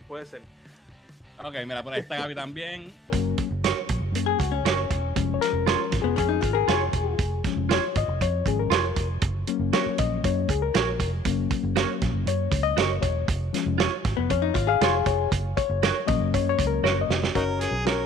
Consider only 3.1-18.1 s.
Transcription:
Already playing: reed electric piano A#4
3.12 fingered electric bass F#1, reed electric piano F#3 A#3 C#4, kick, closed hi-hat
3.38 kick, closed hi-hat
3.50 fingered electric bass F#1
3.64 clean electric guitar F#4 A#4 C#5, snare, closed hi-hat
3.89 fingered electric bass A#1, kick, closed hi-hat
4.00 fingered electric bass F#1
4.12 fingered electric bass F#2, reed electric piano F#3 A#3 C#4, closed hi-hat
4.26 hollow-body jazz guitar G#4
4.39 fingered electric bass C#2, hollow-body jazz guitar F#4, kick, closed hi-hat
4.52 hollow-body jazz guitar C#4
4.63 fingered electric bass F#1, clean electric guitar F#4 A#4 C#5, snare, closed hi-hat
4.91 fingered electric bass E1, kick, closed hi-hat
5.16 fingered electric bass F1, reed electric piano F3 G#3 C#4, kick, closed hi-hat
5.34 reed electric piano C#5
5.41 reed electric piano A#4, snare, closed hi-hat
5.53 fingered electric bass F1
5.66 clean electric guitar F4 G#4 C#5, snare, closed hi-hat
5.92 fingered electric bass G#1, kick, snare, closed hi-hat
6.02 fingered electric bass F1, hollow-body jazz guitar B3, reed electric piano G#4
6.16 fingered electric bass F2, hollow-body jazz guitar C#4, reed electric piano G#4, kick, closed hi-hat
6.29 hollow-body jazz guitar D#4
6.41 fingered electric bass G#1, hollow-body jazz guitar F4, kick, closed hi-hat
6.53 hollow-body jazz guitar G#4, reed electric piano A#4
6.68 fingered electric bass F1, clean electric guitar F4 G#4 C#5, reed electric piano G#4, snare, closed hi-hat
6.93 fingered electric bass E1, kick, closed hi-hat
7.19 fingered electric bass F1, kick, closed hi-hat
7.44 reed electric piano F3 G#3 C#4, kick, snare, closed hi-hat
7.56 fingered electric bass F1
7.69 clean electric guitar F4 G#4 C#5, snare, closed hi-hat
7.74 reed electric piano C#5
7.95 fingered electric bass G#1, reed electric piano D#5, kick, closed hi-hat
8.08 fingered electric bass F1
8.21 fingered electric bass F2, reed electric piano C#5, kick, closed hi-hat
8.46 fingered electric bass G#1, reed electric piano F3 G#3 C#4 G#4, kick, closed hi-hat
8.59 reed electric piano A#4
8.70 fingered electric bass F1, clean electric guitar F4 G#4 C#5, snare, closed hi-hat
8.96 fingered electric bass F1, kick, closed hi-hat
9.22 fingered electric bass F#1, kick, closed hi-hat
9.47 reed electric piano F#3 A#3 C#4, closed hi-hat
9.59 fingered electric bass F#1
9.73 clean electric guitar F#4 A#4 C#5, reed electric piano C#5, snare, closed hi-hat
9.86 muted fingered electric bass stroke
9.98 fingered electric bass A#1, reed electric piano D#5, kick, closed hi-hat
10.24 fingered electric bass F#2, reed electric piano F#3 A#3 C#4 C#5, kick, closed hi-hat
10.48 fingered electric bass C#2, reed electric piano G#4, kick, closed hi-hat
10.62 reed electric piano A#4
10.74 fingered electric bass A#1, clean electric guitar F#4 A#4 C#5, snare, closed hi-hat
10.99 fingered electric bass F1, kick, closed hi-hat
11.25 fingered electric bass F#1, reed electric piano F#3 A#3 C#4, kick, closed hi-hat
11.51 kick, closed hi-hat
11.63 fingered electric bass F#1
11.76 clean electric guitar F#4 A#4 C#5, snare, closed hi-hat
12.02 fingered electric bass A#1, kick, snare, closed hi-hat
12.13 fingered electric bass F#1
12.26 fingered electric bass F#2, reed electric piano C#5, closed hi-hat
12.51 fingered electric bass C#2, kick, closed hi-hat
12.63 reed electric piano D#5
12.77 fingered electric bass F#1, clean electric guitar F#4 A#4 C#5, snare, closed hi-hat
13.02 fingered electric bass E1, reed electric piano C#5, kick, closed hi-hat
13.28 fingered electric bass F1, kick, closed hi-hat
13.53 reed electric piano F3 G#3 C#4, snare, closed hi-hat
13.66 fingered electric bass F1
13.78 clean electric guitar F4 G#4 C#5, snare, closed hi-hat
14.05 fingered electric bass G#1, kick, snare, closed hi-hat
14.17 fingered electric bass F1, hollow-body jazz guitar B3
14.30 fingered electric bass F2, hollow-body jazz guitar C#4, reed electric piano C#5, kick, closed hi-hat
14.42 hollow-body jazz guitar D#4
14.54 fingered electric bass G#1, hollow-body jazz guitar F4, kick, closed hi-hat
14.67 hollow-body jazz guitar G#4, reed electric piano F5
14.81 fingered electric bass F1, clean electric guitar F4 G#4 C#5, snare, closed hi-hat
15.06 fingered electric bass F1, reed electric piano C#5, kick, closed hi-hat
15.32 fingered electric bass F#1, kick, closed hi-hat
15.57 reed electric piano C#5, kick, closed hi-hat
15.69 fingered electric bass F#1
15.83 clean electric guitar F#4 A#4 C#5, snare, closed hi-hat
16.06 fingered electric bass A#1, reed electric piano F#3 A#3 C#4 D#5, kick, closed hi-hat
16.20 fingered electric bass F#1
16.34 fingered electric bass F#2, reed electric piano C#5, kick, closed hi-hat
16.49 reed electric piano C#5
16.58 fingered electric bass C#2, kick, closed hi-hat
16.67 reed electric piano A#4
16.83 fingered electric bass F#1, clean electric guitar F#4 A#4 C#5, reed electric piano C#5, snare
17.01 reed electric piano D#5
17.09 fingered electric bass F1, snare
17.23 snare
17.35 fingered electric bass F#1, reed electric piano C#4 F#4 A#4 C#5, harmonica D#4 F#4 A#4, kick, closed hi-hat
17.61 harmonica G#4, snare, closed hi-hat
17.71 fingered electric bass B1
17.85 reed electric piano C#4 F#4 G#4 C#5, clean electric guitar F#4 A#4 C#5, harmonica A#4, snare, closed hi-hat
17.92 reed electric piano A#4

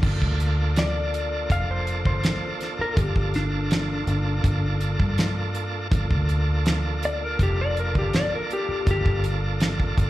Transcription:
0.02 fingered electric bass G1, tonewheel organ A#3 D4 F4 A4, kick, crash
0.22 fingered electric bass D2, kick
0.40 closed hi-hat
0.76 electric slide guitar D5, snare, closed hi-hat
1.14 closed hi-hat
1.50 fingered electric bass F1, electric slide guitar F5, kick, closed hi-hat
1.71 electric slide guitar C5
1.87 closed hi-hat
2.05 fingered electric bass G1, electric slide guitar C5, kick
2.24 snare, closed hi-hat
2.61 snare, closed hi-hat
2.79 electric slide guitar A#4, muted fingered electric bass stroke
2.97 fingered electric bass G1, electric slide guitar G4, kick, closed hi-hat
3.16 fingered electric bass G1, kick
3.34 electric slide guitar D4, snare, closed hi-hat
3.71 snare, closed hi-hat
4.07 fingered electric bass G1, closed hi-hat
4.44 fingered electric bass G1, kick, closed hi-hat
4.81 closed hi-hat
5.00 fingered electric bass G2, kick
5.18 snare, closed hi-hat
5.55 closed hi-hat
5.91 fingered electric bass G1, tonewheel organ A#3 D4 F4 A4, kick, closed hi-hat
6.11 fingered electric bass D2, kick
6.29 closed hi-hat
6.66 snare, closed hi-hat
7.03 electric slide guitar D5, closed hi-hat
7.24 electric slide guitar A#4
7.39 fingered electric bass F1, electric slide guitar G4, kick, closed hi-hat
7.61 electric slide guitar D5
7.77 electric slide guitar A#4, closed hi-hat
7.95 fingered electric bass G1, electric slide guitar G4, kick
8.13 electric slide guitar D5, snare, closed hi-hat
8.35 electric slide guitar A#4
8.50 electric slide guitar G4, closed hi-hat
8.69 muted fingered electric bass stroke
8.87 fingered electric bass G1, electric slide guitar G4, kick, closed hi-hat
9.06 fingered electric bass G1, kick
9.24 closed hi-hat
9.60 snare, closed hi-hat
9.80 kick
9.98 fingered electric bass G1, kick, closed hi-hat

